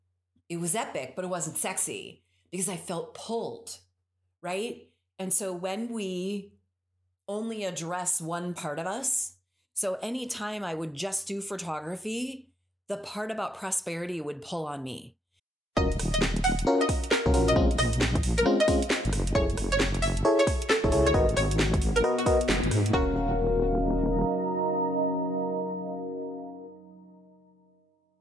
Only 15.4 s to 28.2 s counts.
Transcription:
15.77 15.97 D#1 loud
15.77 21.87 C#4 medium
15.77 15.89 C#4 medium
15.77 15.89 F4 medium
15.77 15.89 F#4 medium
15.77 15.89 A#4 medium
15.77 15.95 D#5 loud
15.77 kick loud
15.92 closed hi-hat soft
15.99 16.65 D#1 medium
15.99 17.56 F#4 medium
15.99 cross-stick medium
15.99 open hi-hat loud
16.12 18.19 D#5 medium
16.12 16.29 D#5 medium
16.12 closed hi-hat medium
16.22 snare loud
16.36 closed hi-hat soft
16.41 16.63 F#5 medium
16.41 19.13 A#5 medium
16.41 open hi-hat loud
16.59 closed hi-hat medium
16.67 16.84 C#4 medium
16.67 16.84 F4 medium
16.67 16.84 F#4 medium
16.67 16.84 A#4 loud
16.81 16.96 D#5 medium
16.81 closed hi-hat soft
16.89 kick loud
16.89 open hi-hat loud
17.04 closed hi-hat medium
17.11 17.30 A#4 medium
17.11 snare loud
17.26 17.35 C#2 loud
17.26 17.32 C#4 medium
17.26 17.32 F4 medium
17.26 17.32 F#4 medium
17.26 17.32 A#4 medium
17.26 kick loud
17.34 17.54 A#1 medium
17.34 17.54 C#4 medium
17.34 17.54 F4 medium
17.34 17.54 F#4 medium
17.34 17.54 A#4 medium
17.34 open hi-hat loud
17.48 17.63 D#5 medium
17.48 closed hi-hat medium
17.56 17.76 A#1 loud
17.56 17.68 G#3 medium
17.56 17.68 C4 medium
17.56 17.68 C#4 medium
17.56 17.68 F4 loud
17.56 kick loud
17.71 closed hi-hat soft
17.78 18.44 A#1 medium
17.78 17.97 D#5 medium
17.78 cross-stick medium
17.78 open hi-hat loud
17.93 closed hi-hat medium
18.01 snare loud
18.15 kick loud
18.15 closed hi-hat soft
18.23 open hi-hat loud
18.38 18.46 A#4 medium
18.38 closed hi-hat medium
18.46 18.58 G#3 medium
18.46 18.58 C4 medium
18.46 18.58 C#4 medium
18.46 18.58 F4 loud
18.46 cross-stick medium
18.60 19.29 D#5 medium
18.60 closed hi-hat soft
18.68 18.80 G#3 medium
18.68 18.80 C4 medium
18.68 18.80 C#4 medium
18.68 18.80 F4 loud
18.68 kick loud
18.68 open hi-hat loud
18.82 closed hi-hat medium
18.90 snare loud
19.05 19.14 G#1 loud
19.05 closed hi-hat soft
19.13 19.33 F#1 medium
19.13 cross-stick medium
19.13 open hi-hat loud
19.27 closed hi-hat medium
19.35 19.55 F#1 loud
19.35 19.47 E4 medium
19.35 19.47 G#4 medium
19.35 19.47 A4 medium
19.35 19.54 C#5 loud
19.35 19.47 C#5 medium
19.35 kick loud
19.50 21.14 A5 medium
19.50 closed hi-hat soft
19.56 20.23 F#1 medium
19.56 22.93 F#4 medium
19.56 cross-stick medium
19.56 open hi-hat loud
19.72 19.87 C#5 loud
19.72 21.14 E5 medium
19.72 closed hi-hat medium
19.80 snare loud
19.94 closed hi-hat soft
20.02 20.21 E5 medium
20.02 open hi-hat loud
20.17 closed hi-hat medium
20.25 20.42 E4 medium
20.25 20.42 G#4 medium
20.25 20.42 A4 medium
20.25 20.42 C#5 loud
20.39 20.54 C#5 loud
20.39 closed hi-hat soft
20.47 kick loud
20.47 open hi-hat loud
20.62 closed hi-hat medium
20.69 20.88 A4 medium
20.69 snare loud
20.84 20.93 E1 loud
20.84 20.91 E4 medium
20.84 20.91 G#4 medium
20.84 20.91 A4 medium
20.84 20.91 C#5 medium
20.84 kick loud
20.92 21.12 C#2 medium
20.92 21.12 E4 medium
20.92 21.12 G#4 medium
20.92 21.12 A4 medium
20.92 21.12 C#5 medium
20.92 open hi-hat loud
21.06 21.22 C#5 medium
21.06 closed hi-hat medium
21.14 21.34 G#1 loud
21.14 22.93 B3 medium
21.14 21.26 F#4 medium
21.14 21.26 A#4 medium
21.14 21.26 B4 medium
21.14 21.26 D#5 loud
21.14 kick loud
21.29 closed hi-hat soft
21.36 22.02 G#1 medium
21.36 21.55 C#5 medium
21.36 cross-stick medium
21.36 open hi-hat loud
21.51 closed hi-hat medium
21.59 snare loud
21.74 kick loud
21.74 closed hi-hat soft
21.82 open hi-hat loud
21.96 22.04 A#4 medium
21.96 closed hi-hat medium
22.04 22.16 F#4 medium
22.04 22.16 A#4 medium
22.04 22.16 B4 medium
22.04 22.16 D#5 loud
22.04 cross-stick medium
22.18 22.87 F#4 medium
22.18 closed hi-hat medium
22.26 22.38 F#4 loud
22.26 22.38 A#4 medium
22.26 22.38 B4 medium
22.26 22.38 D#5 loud
22.26 kick loud
22.26 open hi-hat loud
22.41 closed hi-hat medium
22.49 22.61 F#1 loud
22.49 snare loud
22.63 22.70 G#1 medium
22.63 closed hi-hat soft
22.71 22.91 G#2 medium
22.71 cross-stick soft
22.71 open hi-hat loud
22.86 closed hi-hat medium
22.93 24.24 D#1 loud
22.93 26.66 C#4 medium
22.93 26.66 F#4 medium
22.93 26.66 A#4 medium
22.93 26.66 F5 medium
22.93 kick loud
23.03 26.75 F#3 medium
23.09 26.82 D#5 medium
23.14 26.87 A#5 medium

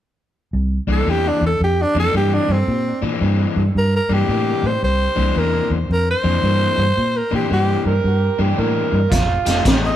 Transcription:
0.53 0.77 C2 medium
0.87 1.00 C2 medium
0.87 1.05 C3 medium
0.87 1.06 E3 medium
0.87 1.06 A#3 medium
0.87 1.07 D4 medium
0.92 1.11 A4 medium
1.07 1.30 E2 medium
1.07 1.47 C3 medium
1.07 1.47 E3 medium
1.07 1.48 A#3 medium
1.07 1.48 D4 medium
1.07 1.29 G4 medium
1.28 1.44 D4 medium
1.41 1.54 E2 medium
1.46 1.62 A4 medium
1.60 1.84 F2 medium
1.60 1.83 G4 medium
1.82 1.98 D4 medium
1.95 2.08 F2 medium
1.95 2.12 C3 medium
1.95 2.13 E3 medium
1.95 2.13 A#3 medium
1.95 2.14 D4 medium
2.00 2.15 A4 loud
2.14 2.38 G2 medium
2.14 2.54 C3 medium
2.14 2.54 E3 medium
2.14 2.54 A#3 medium
2.14 2.55 D4 medium
2.14 2.36 G4 medium
2.34 2.54 D4 medium
2.49 2.62 G2 medium
2.49 3.03 C4 medium
2.68 2.91 A#2 medium
3.02 3.15 A#2 medium
3.02 3.20 C3 medium
3.02 3.20 E3 medium
3.02 3.21 A#3 medium
3.02 3.21 D4 medium
3.21 3.45 G2 medium
3.21 3.62 C3 medium
3.21 3.62 E3 medium
3.21 3.62 A#3 medium
3.21 3.62 D4 medium
3.56 3.69 G2 medium
3.75 3.99 G2 medium
3.75 3.94 A#4 medium
3.96 4.15 A#4 medium
4.09 4.23 G2 medium
4.09 4.27 C3 medium
4.09 4.28 E3 medium
4.09 4.28 A#3 medium
4.09 4.28 D4 medium
4.13 4.68 G4 medium
4.28 4.52 A2 medium
4.28 4.69 C3 medium
4.28 4.69 E3 medium
4.28 4.69 A#3 medium
4.28 4.69 D4 medium
4.63 4.76 A2 medium
4.63 4.83 C5 medium
4.83 5.06 C2 medium
4.83 5.40 C5 medium
5.16 5.30 C2 medium
5.16 5.34 C3 medium
5.16 5.35 E3 medium
5.16 5.35 A#3 medium
5.16 5.35 D4 medium
5.36 5.60 E2 medium
5.36 5.76 C3 medium
5.36 5.76 E3 medium
5.36 5.77 A#3 medium
5.36 5.77 D4 medium
5.36 5.71 A#4 medium
5.70 5.83 E2 medium
5.90 6.13 F2 medium
5.90 6.08 A#4 medium
6.11 7.18 C5 medium
6.24 6.37 F2 medium
6.24 6.41 C3 medium
6.24 6.42 E3 medium
6.24 6.42 A#3 medium
6.24 6.42 D4 medium
6.42 6.67 G2 medium
6.42 6.83 C3 medium
6.42 6.84 E3 medium
6.42 6.84 A#3 medium
6.42 6.84 D4 medium
6.78 6.91 G2 medium
6.97 7.21 A#2 medium
7.17 7.33 A#4 medium
7.31 7.45 A#2 medium
7.31 7.49 C3 medium
7.31 7.50 E3 medium
7.31 7.50 A#3 medium
7.31 7.50 D4 medium
7.35 7.51 G4 medium
7.50 7.75 G2 medium
7.50 7.91 C3 medium
7.50 7.91 E3 medium
7.50 7.91 A#3 medium
7.50 7.92 D4 medium
7.50 7.86 G4 medium
7.85 7.98 G2 medium
7.85 8.43 A#4 medium
8.04 8.28 G2 medium
8.39 8.52 G2 medium
8.39 8.56 C3 medium
8.39 8.56 E3 medium
8.39 8.56 A#3 medium
8.39 8.57 D4 medium
8.39 8.61 G4 medium
8.57 8.82 A2 medium
8.57 8.98 C3 medium
8.57 8.98 E3 medium
8.57 8.98 A#3 medium
8.57 8.99 D4 medium
8.57 9.14 A#4 medium
8.93 9.06 G2 medium
9.12 9.35 F1 medium
9.12 9.64 F4 loud
9.12 kick medium
9.12 snare soft
9.12 closed hi-hat medium
9.46 9.60 F1 medium
9.46 9.63 F3 medium
9.46 9.63 A3 medium
9.46 9.64 D#4 medium
9.46 9.64 G4 medium
9.46 snare soft
9.46 closed hi-hat medium
9.64 9.89 A1 medium
9.64 9.95 F3 medium
9.64 9.95 A3 medium
9.64 9.95 D#4 medium
9.64 9.95 G4 medium
9.64 kick medium
9.64 snare loud
9.64 closed hi-hat medium
9.86 9.95 D#5 medium

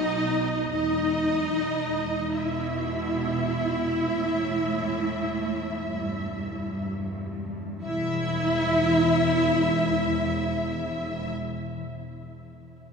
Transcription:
0.00 0.73 B1 medium
0.00 0.73 B2 medium
0.00 0.70 D#4 medium
0.00 0.71 D#5 medium
0.00 0.72 D#5 medium
0.71 7.47 E1 medium
0.71 2.17 E2 medium
0.71 2.32 D#4 medium
0.71 2.33 D#5 medium
2.35 4.05 B2 medium
2.35 6.87 E4 medium
2.35 6.87 E5 medium
2.35 6.88 E5 medium
4.09 5.87 A2 medium
5.91 7.81 G2 medium
7.83 11.32 E1 medium
7.83 11.32 E2 medium
7.83 11.31 E4 loud
7.83 11.31 E5 medium
7.83 11.32 E5 medium

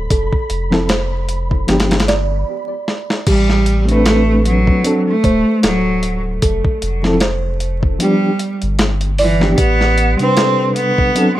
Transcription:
0.00 2.48 B5 medium
0.10 0.30 F1 medium
0.10 0.86 A4 medium
0.10 kick loud
0.10 closed hi-hat medium
0.33 kick medium
0.50 1.65 F1 medium
0.50 closed hi-hat medium
0.71 0.87 F3 medium
0.71 0.87 C4 medium
0.71 0.88 E4 medium
0.71 0.88 A4 loud
0.71 snare medium
0.89 1.69 C5 medium
0.89 snare loud
0.89 closed hi-hat medium
1.29 closed hi-hat medium
1.51 kick medium
1.67 2.44 G1 medium
1.67 1.97 F3 medium
1.67 1.97 B3 medium
1.67 1.98 D4 medium
1.67 1.99 G4 loud
1.67 snare medium
1.67 closed hi-hat medium
1.80 snare medium
1.80 closed hi-hat medium
1.91 snare medium
1.91 closed hi-hat medium
2.00 snare medium
2.00 closed hi-hat medium
2.08 2.46 D5 medium
2.08 snare loud
2.08 closed hi-hat medium
2.88 snare medium
3.10 snare medium
3.27 4.71 A1 loud
3.27 3.82 G3 loud
3.27 3.65 G4 medium
3.27 kick loud
3.27 closed hi-hat medium
3.27 crash loud
3.50 snare soft
3.66 closed hi-hat medium
3.85 4.81 A3 medium
3.85 4.82 C4 medium
3.85 closed hi-hat soft
3.90 4.41 A3 loud
3.90 4.83 D4 medium
3.90 4.84 B4 medium
4.06 4.85 A4 medium
4.06 snare loud
4.06 closed hi-hat medium
4.45 5.00 F#3 loud
4.45 closed hi-hat medium
4.67 kick medium
4.83 5.13 F#3 medium
4.83 5.13 C4 medium
4.83 5.14 D4 medium
4.83 5.15 A4 loud
4.83 closed hi-hat medium
5.08 5.59 A3 medium
5.24 5.43 D1 loud
5.24 5.60 C5 medium
5.24 kick medium
5.24 closed hi-hat medium
5.63 6.39 D1 medium
5.63 6.19 F#3 medium
5.63 6.01 A4 medium
5.63 snare loud
5.63 closed hi-hat medium
6.03 closed hi-hat medium
6.42 6.62 F1 loud
6.42 7.18 A4 medium
6.42 kick loud
6.42 closed hi-hat loud
6.65 kick medium
6.82 7.97 F1 medium
6.82 closed hi-hat medium
7.03 7.19 F3 medium
7.03 7.19 C4 medium
7.03 7.20 E4 medium
7.03 7.20 A4 loud
7.03 snare medium
7.20 8.00 C5 medium
7.20 snare loud
7.20 closed hi-hat medium
7.60 closed hi-hat medium
7.83 kick loud
7.99 8.29 F3 medium
7.99 8.55 G3 loud
7.99 8.29 B3 medium
7.99 8.30 D4 medium
7.99 8.30 G4 medium
7.99 closed hi-hat medium
8.39 closed hi-hat medium
8.62 9.55 G1 medium
8.62 closed hi-hat soft
8.79 snare loud
8.79 closed hi-hat medium
9.01 closed hi-hat soft
9.18 9.55 E3 medium
9.18 9.57 D5 medium
9.18 open hi-hat medium
9.40 9.56 F3 medium
9.40 9.56 B3 medium
9.40 9.57 D4 medium
9.40 9.57 G4 medium
9.40 snare soft
9.58 10.16 A1 medium
9.58 10.13 B3 loud
9.58 9.96 G4 medium
9.58 kick loud
9.58 closed hi-hat loud
9.81 snare soft
9.98 closed hi-hat medium
10.17 11.14 C3 medium
10.17 11.12 G3 medium
10.17 10.71 C4 loud
10.17 closed hi-hat soft
10.21 11.15 D4 medium
10.21 11.16 B4 loud
10.37 11.16 A4 medium
10.37 snare loud
10.37 closed hi-hat medium
10.76 11.31 B3 loud
10.76 closed hi-hat medium
10.98 kick medium
11.15 11.40 F#3 medium
11.15 11.40 C4 medium
11.15 11.40 D4 medium
11.15 11.40 A4 loud
11.15 closed hi-hat medium

